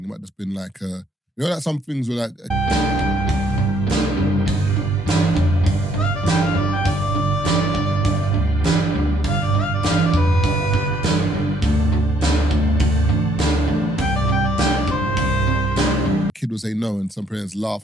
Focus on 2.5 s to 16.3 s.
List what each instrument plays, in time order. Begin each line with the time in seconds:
Already playing: fingered electric bass C2, overdriven electric guitar C3 G3, tonewheel organ A#3 C4 E4 G4, harmonica G5
2.68 fingered electric bass C2, overdriven electric guitar C3 A3, snare, open hi-hat
2.97 fingered electric bass C2, overdriven electric guitar C3 G3, kick
3.27 fingered electric bass C2, overdriven electric guitar C3 G3, kick, open hi-hat
3.58 fingered electric bass G1, overdriven electric guitar C3 G3
3.87 fingered electric bass C2, overdriven electric guitar C3 A3, open hi-hat
3.91 snare
4.17 fingered electric bass F#1, overdriven electric guitar C3 G3
4.47 fingered electric bass G1, overdriven electric guitar G2 D3, tonewheel organ C4 D#4 F#4 G#4, kick, open hi-hat
4.67 tonewheel organ B3 D4 F4 G4
4.76 overdriven electric guitar G2 D3
5.06 fingered electric bass G1, overdriven electric guitar G2 E3, snare, open hi-hat
5.35 fingered electric bass F1, overdriven electric guitar G2 D3, kick
5.64 fingered electric bass G1, overdriven electric guitar G2 D3, kick, open hi-hat
5.94 overdriven electric guitar G2 D3
5.99 harmonica F5
6.15 harmonica D5
6.23 fingered electric bass G1, overdriven electric guitar G2 E3, open hi-hat
6.28 harmonica G5, snare
6.44 harmonica F5
6.55 fingered electric bass G1, overdriven electric guitar G2 D3, harmonica D5
6.74 harmonica G5
6.84 fingered electric bass G1, overdriven electric guitar G2 D3, tonewheel organ B3 D4 F4 G4, kick, open hi-hat
6.90 harmonica D5
7.15 overdriven electric guitar G2 D3
7.44 fingered electric bass G1, overdriven electric guitar G2 E3, snare, open hi-hat
7.74 fingered electric bass G1, overdriven electric guitar G2 D3, kick
8.05 fingered electric bass G1, overdriven electric guitar G2 D3, kick, open hi-hat
8.34 fingered electric bass D2, overdriven electric guitar G2 D3
8.64 fingered electric bass G1, overdriven electric guitar G2 E3, snare, open hi-hat
8.94 fingered electric bass D2, overdriven electric guitar G2 D3
9.23 fingered electric bass G1, overdriven electric guitar G2 D3, tonewheel organ B3 D4 F4 G4, kick, open hi-hat
9.29 harmonica F5
9.43 harmonica D5
9.54 overdriven electric guitar G2 D3
9.59 harmonica F5
9.74 harmonica D5
9.83 fingered electric bass G1, overdriven electric guitar G2 E3, snare, open hi-hat
9.90 harmonica F5
10.06 harmonica D5
10.13 fingered electric bass F1, overdriven electric guitar G2 D3, kick
10.18 harmonica B4
10.43 fingered electric bass G1, overdriven electric guitar G2 D3, kick, open hi-hat
10.74 overdriven electric guitar G2 D3, kick
11.03 fingered electric bass G1, overdriven electric guitar G2 E3, snare, open hi-hat
11.32 fingered electric bass G1, overdriven electric guitar G2 D3
11.61 fingered electric bass D2, overdriven electric guitar D3 A3, tonewheel organ C4 D4 F#4 A4, kick, open hi-hat
11.92 overdriven electric guitar D3 A3
12.20 fingered electric bass D2, overdriven electric guitar D3 B3, snare, open hi-hat
12.50 fingered electric bass D2, overdriven electric guitar D3 A3, kick
12.79 fingered electric bass D2, overdriven electric guitar D3 A3, kick, open hi-hat
13.08 fingered electric bass A1, overdriven electric guitar D3 A3
13.37 fingered electric bass D2, overdriven electric guitar D3 B3, snare, open hi-hat
13.68 fingered electric bass A1, overdriven electric guitar D3 A3
13.97 fingered electric bass C2, overdriven electric guitar C3 G3, tonewheel organ C#4 F4 G#4 B4, kick, open hi-hat
14.01 harmonica G5
14.16 tonewheel organ C4 E4, harmonica D5
14.20 tonewheel organ G4 A#4
14.28 overdriven electric guitar C3 G3, harmonica G5
14.46 harmonica D5
14.57 fingered electric bass C2, overdriven electric guitar C3 A3, snare, open hi-hat
14.62 harmonica G5
14.78 harmonica D5
14.87 fingered electric bass A#1, overdriven electric guitar C3 G3, kick
14.92 harmonica C5
15.17 fingered electric bass C2, overdriven electric guitar C3 G3, kick, open hi-hat
15.47 overdriven electric guitar C3 G3
15.76 fingered electric bass C2, overdriven electric guitar C3 A3, snare, open hi-hat
16.05 fingered electric bass A1, overdriven electric guitar C3 G3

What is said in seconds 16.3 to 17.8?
kid will say no, and some parents laugh.